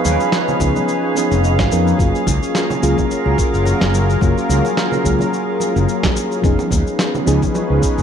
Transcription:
Already playing: fm electric piano F3 B3 C#4 D#4 G#4, analog synth pad F3 C#4 D#4 G#4 B4, synth texture F5
0.05 fretless electric bass D#2, high conga, cabasa
0.20 muted conga, cabasa
0.32 snare, cabasa
0.48 low conga, cabasa
0.59 fretless electric bass C#2, fm electric piano F3 B3 C#4 D#4 G#4, kick, muted conga, cabasa
0.76 high conga, low conga, cabasa
0.89 cabasa
1.15 fm electric piano F3 B3 C#4 D#4 G#4, muted conga, cabasa
1.31 fretless electric bass F1, cabasa
1.44 cabasa
1.59 fretless electric bass G#1, kick, snare, muted conga, high conga, cabasa
1.71 fretless electric bass F2, fm electric piano F3 B3 C#4 D#4 A#4, cabasa
1.87 cabasa
1.97 fretless electric bass F#1, fm electric piano F#3 A#3 C#4 F4 G#4, analog synth pad F#3 F4 A#4, kick, cabasa
2.15 cabasa
2.27 fretless electric bass C#2, kick, muted conga, high conga, cabasa
2.43 cabasa
2.55 snare, cabasa
2.70 muted conga, low conga, cabasa
2.82 fretless electric bass C#2, fm electric piano F#3 A#3 C#4 F4 G#4, cabasa
2.98 kick, high conga, low conga, cabasa
3.11 cabasa
3.26 fretless electric bass C#2, muted conga
3.38 kick, cabasa
3.54 fretless electric bass F#1, cabasa
3.66 muted conga, cabasa
3.81 fretless electric bass F#1, snare, high conga, low conga, cabasa
3.94 cabasa
4.10 cabasa
4.20 fretless electric bass F#1, fm electric piano F#3 A#3 C#4 F4 G#4, kick, muted conga, cabasa
4.38 cabasa
4.49 fretless electric bass C#2, high conga, cabasa
4.65 muted conga, cabasa
4.77 snare, cabasa
4.92 low conga, cabasa
5.04 fretless electric bass C#2, fm electric piano F#3 A#3 C#4 F4 G#4, kick, cabasa
5.19 muted conga, high conga, low conga, cabasa
5.34 cabasa
5.60 muted conga, cabasa
5.76 fretless electric bass F#1, cabasa
5.89 cabasa
6.03 kick, snare, high conga, cabasa
6.16 muted conga, cabasa
6.32 cabasa
6.42 fretless electric bass F1, fm electric piano F3 B3 C#4 D#4 G#4, analog synth pad F3 C#4 D#4 G#4 B4, kick, cabasa
6.59 muted conga, cabasa
6.71 fretless electric bass D#2, kick, high conga, cabasa
6.87 cabasa
6.99 snare, cabasa
7.15 muted conga, low conga, cabasa
7.26 fretless electric bass C#2, fm electric piano F3 B3 C#4 D#4 G#4, cabasa
7.42 kick, high conga, low conga, cabasa
7.55 muted conga, cabasa
7.70 fretless electric bass C#2
7.83 kick, cabasa
7.98 fretless electric bass F1, cabasa

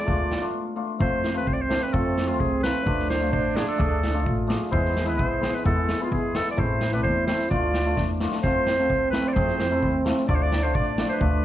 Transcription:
Already playing: hammered dulcimer G#3, clarinet D5
0.06 upright bass D2, hammered dulcimer A3 D4 F4, trombone F4, kick
0.31 snare
0.41 hammered dulcimer A3 D4 F4
0.76 hammered dulcimer A3 D4 F4
0.99 upright bass F2, hammered dulcimer A3 C4 F4, trombone C4, clarinet C5, kick
1.24 snare
1.34 hammered dulcimer A3 C4 F4, clarinet B4
1.47 upright bass C2, clarinet C5, kick
1.53 clarinet D5
1.62 clarinet C5
1.69 hammered dulcimer A3 C4 D4, snare
1.83 clarinet B4
1.93 upright bass F2, hammered dulcimer A3 C4 F4, clarinet A4, kick
2.17 snare
2.27 hammered dulcimer A3 C4 F4, clarinet F4
2.40 upright bass C2, clarinet G#4, kick
2.63 hammered dulcimer A3 C4 F4, clarinet B4, snare
2.85 upright bass D2, hammered dulcimer A3 D4 F4, trombone D4, kick
2.99 snare
3.10 clarinet C5, snare
3.20 hammered dulcimer A3 D4 F4
3.33 upright bass A1, clarinet C5, kick
3.55 hammered dulcimer A3 D4 F4, clarinet G#4, snare
3.68 clarinet A4
3.78 upright bass D2, hammered dulcimer A3 D4 G#4, kick
4.03 snare
4.13 hammered dulcimer A3 D4 F4
4.26 upright bass A1, trombone F4, kick
4.47 hammered dulcimer A3 D4 G#4, snare
4.71 upright bass E2, hammered dulcimer G#3 B3 E4, trombone E4, clarinet C5, kick
4.85 snare
4.96 snare
5.05 hammered dulcimer G#3 B3 E4, clarinet B4
5.18 upright bass B1, clarinet C5, kick
5.40 hammered dulcimer G#3 B3 E4, snare
5.54 clarinet B4
5.64 upright bass E2, hammered dulcimer G#3 B3 E4, clarinet A4, kick
5.88 snare
6.00 hammered dulcimer G#3 B3 E4, clarinet F4
6.12 upright bass E2, clarinet G#4, kick
6.34 hammered dulcimer G#3 B3 E4, clarinet A4, snare
6.51 clarinet D5
6.57 upright bass A1, hammered dulcimer A3 C4 E4, trombone E4, clarinet C5, kick
6.81 snare
6.92 hammered dulcimer A3 C4 D4, clarinet B4
7.04 upright bass E2, clarinet C5, kick
7.27 hammered dulcimer A3 C4 E4, clarinet C5, snare
7.39 snare
7.50 upright bass D2, hammered dulcimer A3 D4 F4, trombone F4, clarinet D5, kick
7.74 snare
7.86 hammered dulcimer A3 D4 F4
7.97 upright bass E2, trombone D4, kick, snare
8.20 hammered dulcimer A3 D4 F4, snare
8.32 snare
8.43 upright bass F2, hammered dulcimer A3 C4 F4, trombone C4, clarinet C5, kick
8.66 snare
8.79 hammered dulcimer A3 C4 F4
8.90 upright bass C2, kick
9.10 hammered dulcimer A3 C4 E4, clarinet B4, snare
9.28 clarinet D5
9.33 upright bass F2, hammered dulcimer A3 C4 G#4, clarinet C5, kick
9.48 snare
9.59 snare
9.70 hammered dulcimer A3 C4 E4
9.83 upright bass D#2, kick
10.05 hammered dulcimer A3 C4 F4, snare
10.17 snare
10.27 upright bass D2, hammered dulcimer A3 D4 F4, trombone D4, clarinet D5, kick
10.35 clarinet C5
10.42 clarinet D5
10.52 snare
10.63 hammered dulcimer A3 D4 F4, clarinet C5
10.75 upright bass A1, clarinet D5, kick
10.98 hammered dulcimer A3 D4 F4, snare
11.09 clarinet B4 C5
11.17 clarinet B4 C5
11.21 upright bass D2, hammered dulcimer A3 D4 F4, kick

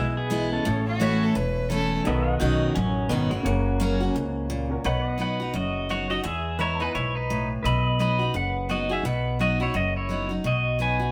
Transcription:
Already playing: upright bass B1, steel-string acoustic guitar B2, pedal steel guitar G#3 E4 B4 E5, honky-tonk piano E4 G#4 B4
0.17 pedal steel guitar B3 G#4
0.30 steel-string acoustic guitar E3 G#3 B3 E4
0.53 pedal steel guitar C#4 A4
0.65 upright bass A1, steel-string acoustic guitar A2, honky-tonk piano E4 A4 C#5
0.86 fiddle F#4
1.00 steel-string acoustic guitar E3 A3 C#4 E4, pedal steel guitar C#5 E5
1.23 fiddle A4
1.35 upright bass E1, steel-string acoustic guitar E2, fiddle B4
1.70 steel-string acoustic guitar E3 A3 C#4 E4, fiddle A4
2.04 upright bass B1, steel-string acoustic guitar B2, pedal steel guitar D#3 B3 D#5, honky-tonk piano D#4 F#4 B4
2.08 pedal steel guitar E5
2.33 pedal steel guitar F#5
2.40 upright bass B1, steel-string acoustic guitar B2 D#3 C#4 F#4, pedal steel guitar F#3 D#4
2.75 upright bass A1, steel-string acoustic guitar F#2, pedal steel guitar F#3 C#4
3.09 upright bass G#1, steel-string acoustic guitar B2 D#3 C#4 F#4, pedal steel guitar D#3 B3, honky-tonk piano D#4 F#4 B4
3.31 pedal steel guitar C#3 A#3, steel-string acoustic guitar C#4 F#4
3.43 upright bass F#1, steel-string acoustic guitar F#2, honky-tonk piano C#4 F#4 A#4, pedal steel guitar C#5 F#5
3.80 steel-string acoustic guitar F#3 A#3 C#4 F#4
4.00 steel-string acoustic guitar C#4 F#4
4.15 upright bass C#2, steel-string acoustic guitar G#2
4.50 steel-string acoustic guitar A#2
4.69 honky-tonk piano C#4 F#4 A#4
4.84 upright bass B1, steel-string acoustic guitar B2, pedal steel guitar B4 C#5 F#5
5.10 pedal steel guitar D#5
5.18 steel-string acoustic guitar F#3 B3 D#4 F#4, pedal steel guitar B4
5.22 pedal steel guitar F#5
5.40 steel-string acoustic guitar D#4 F#4
5.54 upright bass F#1, steel-string acoustic guitar F#2, pedal steel guitar F#4 D#5
5.89 steel-string acoustic guitar F#3 B3 D#4 F#4, pedal steel guitar F#4 C#5
6.10 steel-string acoustic guitar D#4 F#4, pedal steel guitar F#4 D#5
6.24 steel-string acoustic guitar E2, upright bass E2, pedal steel guitar G#4 E5
6.59 steel-string acoustic guitar E3 G#3 B3 E4, pedal steel guitar E4 B4 C#5 A#5
6.80 steel-string acoustic guitar B3 E4, pedal steel guitar D#4 B4
6.85 pedal steel guitar G#5
6.95 upright bass B1, steel-string acoustic guitar G#2, pedal steel guitar E4 C#5
7.15 pedal steel guitar D#4 B4
7.30 steel-string acoustic guitar A2
7.63 upright bass B1, steel-string acoustic guitar B2, pedal steel guitar B4 D#5 E5 B5
7.84 pedal steel guitar D#5
7.99 steel-string acoustic guitar F#3 B3 D#4 F#4, pedal steel guitar D#5 B5
8.19 steel-string acoustic guitar D#4 F#4
8.34 upright bass F#1, steel-string acoustic guitar F#2, pedal steel guitar B4 F#5
8.69 steel-string acoustic guitar F#3 B3 D#4 F#4, pedal steel guitar F#4 D#5
8.89 steel-string acoustic guitar D#4 F#4, pedal steel guitar G#4 E5
9.03 upright bass B1, steel-string acoustic guitar B2, pedal steel guitar B4 F#5
9.39 steel-string acoustic guitar F#3 B3 D#4 F#4, pedal steel guitar F#4 D#5
9.60 steel-string acoustic guitar D#4 F#4, pedal steel guitar E4 C#5
9.74 upright bass F#1, steel-string acoustic guitar F#2, pedal steel guitar F#4 D#5
9.96 pedal steel guitar E4 C#5
10.09 steel-string acoustic guitar F#3 B3 D#4 F#4
10.29 steel-string acoustic guitar D#4 F#4
10.44 upright bass B1, steel-string acoustic guitar B2, pedal steel guitar F#4 D#5
10.79 steel-string acoustic guitar F#3 B3 D#4 F#4, pedal steel guitar B4 G#5
10.99 steel-string acoustic guitar D#4 F#4

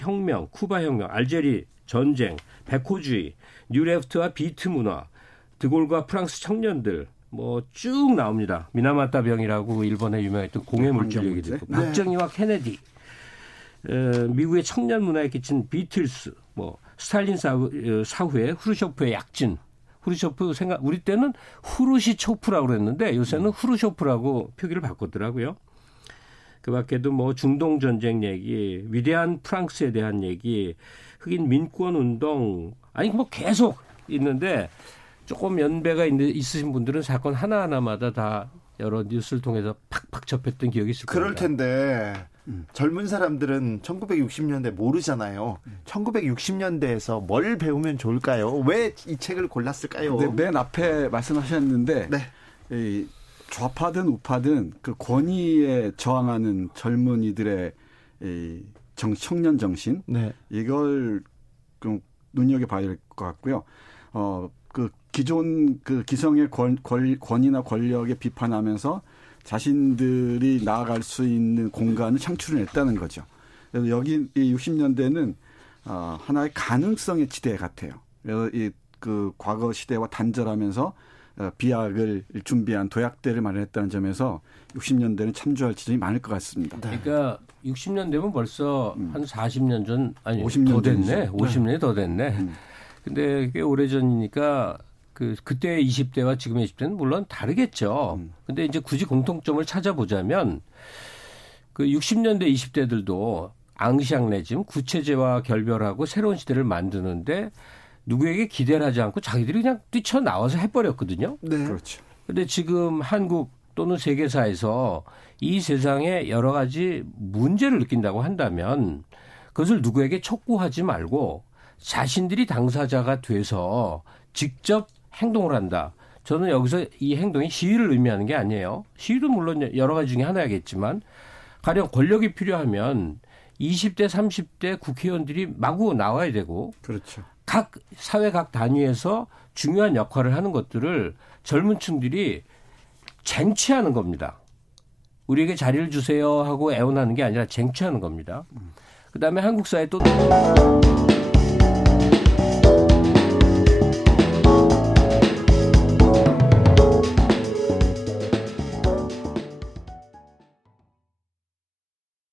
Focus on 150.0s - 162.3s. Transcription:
Already playing: fm electric piano B3 E4 G#4 A4 C#5
150.04 slap bass C#2, fm electric piano F#4 B4, snare
150.18 fm electric piano G#4 C#5, snare, closed hi-hat
150.30 slap bass A1, fm electric piano C#5 F#5, open hi-hat
150.44 fm electric piano B4 E5, closed hi-hat
150.54 slap bass D2, fm electric piano B3 D4 F#4 A4 D5, kick, closed hi-hat
150.82 slap bass D2, kick, snare, closed hi-hat
150.97 closed hi-hat
151.09 snare
151.23 closed hi-hat
151.34 slap bass C#2, kick, open hi-hat
151.49 closed hi-hat
151.60 slap bass B1, kick, closed hi-hat
151.75 closed hi-hat
151.86 slap bass B1, kick, closed hi-hat
152.00 snare, closed hi-hat
152.12 snare
152.26 kick, snare, closed hi-hat
152.38 slap bass B1, open hi-hat
152.52 closed hi-hat
152.63 slap bass E2, fm electric piano B3 E4 F#4 G#4 D5, kick, closed hi-hat
152.78 closed hi-hat
152.89 slap bass E2, kick, snare, closed hi-hat
153.04 snare, closed hi-hat
153.15 slap bass F#2, snare
153.30 closed hi-hat
153.41 slap bass F#2, kick, open hi-hat
153.55 closed hi-hat
153.66 kick, closed hi-hat
153.81 slap bass C#2, closed hi-hat
153.93 closed hi-hat
154.06 slap bass D2, kick, snare, closed hi-hat
154.19 slap bass E2, snare
154.33 snare, closed hi-hat
154.43 slap bass A1, fm electric piano B3 E4 G#4 A4 C#5, kick, open hi-hat
154.58 closed hi-hat
154.70 slap bass A1, closed hi-hat
154.84 closed hi-hat
154.96 slap bass A1, kick, snare, closed hi-hat
155.10 snare, closed hi-hat
155.22 snare
155.36 closed hi-hat
155.48 slap bass G#1, kick, open hi-hat
155.62 closed hi-hat
155.74 slap bass G#1, kick, closed hi-hat
155.89 closed hi-hat
155.99 slap bass B1, fm electric piano B3 E4 G#4 A4 B4, kick, closed hi-hat
156.07 fm electric piano C#5
156.14 snare, closed hi-hat
156.25 fm electric piano E5, high tom
156.40 mid tom
156.52 slap bass E1, mid tom
156.66 floor tom
156.76 slap bass A1, fm electric piano B3 G#4 A4 C#5, kick, closed hi-hat
156.92 closed hi-hat
157.03 snare, closed hi-hat
157.17 slap bass A1, kick, snare, closed hi-hat
157.29 slap bass A2, snare
157.44 closed hi-hat
157.55 open hi-hat
157.69 slap bass F#2, closed hi-hat
157.81 kick, closed hi-hat
157.96 closed hi-hat
158.07 slap bass G#2, closed hi-hat
158.20 snare, closed hi-hat
158.33 slap bass A2, snare
158.47 snare, closed hi-hat
158.58 slap bass C#2, open hi-hat
158.72 slap bass A1, closed hi-hat
158.84 slap bass D2, fm electric piano B3 F#4 A4 C#5, kick, closed hi-hat
158.92 fm electric piano D5
158.98 closed hi-hat
159.10 snare, closed hi-hat
159.24 slap bass D2, closed hi-hat
159.36 slap bass D3, snare
159.50 closed hi-hat
159.62 fm electric piano D5, kick, open hi-hat
159.76 slap bass E2, kick, closed hi-hat
159.87 fm electric piano F#5, kick, closed hi-hat
160.02 closed hi-hat
160.13 slap bass D2, fm electric piano G#5, closed hi-hat
160.27 closed hi-hat
160.39 slap bass D3, fm electric piano A5, snare
160.65 slap bass B2, fm electric piano B5, mid tom
160.79 slap bass A1, floor tom

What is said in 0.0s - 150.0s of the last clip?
혁명, 쿠바 혁명, 알제리 전쟁, 백호주의, 뉴레프트와 비트 문화, 드골과 프랑스 청년들 뭐쭉 나옵니다. 미나마타 병이라고 일본에 유명했던 공해 물질 얘기도 있고 네. 박정희와 케네디, 어, 미국의 청년 문화에 끼친 비틀스, 뭐 스탈린 사후, 어, 사후에 후르쇼프의 약진, 후르쇼프 생각 우리 때는 후르시초프라고 그랬는데 요새는 음. 후르쇼프라고 표기를 바꿨더라고요. 그 밖에도 뭐 중동 전쟁 얘기, 위대한 프랑스에 대한 얘기, 흑인 민권 운동, 아니 뭐 계속 있는데 조금 연배가 있으신 분들은 사건 하나하나마다 다 여러 뉴스를 통해서 팍팍 접했던 기억이 있을 겁니다. 그럴 텐데 음. 젊은 사람들은 1960년대 모르잖아요. 음. 1960년대에서 뭘 배우면 좋을까요? 왜이 책을 골랐을까요? 네, 맨 앞에 말씀하셨는데 네. 이 좌파든 우파든 그 권위에 저항하는 젊은이들의 이 정, 청년 정신 네. 이걸 좀 눈여겨 봐야 될것 같고요. 어, 그 기존 그 기성의 권, 권, 권위나 권력에 비판하면서 자신들이 나아갈 수 있는 공간을 창출해냈다는 거죠. 그래서 여기 이 60년대는 어, 하나의 가능성의 지대 같아요. 그래서 이그 과거 시대와 단절하면서 어, 비약을 준비한 도약대를 마련했다는 점에서 60년대는 참조할 지점이 많을 것 같습니다. 네. 그러니까 60년대면 벌써 음. 한 40년 전 아니 50년 더 됐네. 50년이 네. 더 됐네. 음. 근데 꽤 오래 전이니까 그 그때 20대와 지금의 20대는 물론 다르겠죠. 음. 근데 이제 굳이 공통점을 찾아보자면 그 60년대 20대들도 앙시앙 레짐 구체제와 결별하고 새로운 시대를 만드는데 누구에게 기대를 하지 않고 자기들이 그냥 뛰쳐 나와서 해버렸거든요. 네. 그렇죠. 근데 지금 한국 또는 세계사에서 이 세상에 여러 가지 문제를 느낀다고 한다면 그것을 누구에게 촉구하지 말고 자신들이 당사자가 돼서 직접 행동을 한다. 저는 여기서 이 행동이 시위를 의미하는 게 아니에요. 시위도 물론 여러 가지 중에 하나겠지만 가령 권력이 필요하면 20대, 30대 국회의원들이 마구 나와야 되고 그렇죠. 각 사회 각 단위에서 중요한 역할을 하는 것들을 젊은 층들이 쟁취하는 겁니다. 우리에게 자리를 주세요 하고 애원하는 게 아니라 쟁취하는 겁니다. 그다음에 한국 사회 또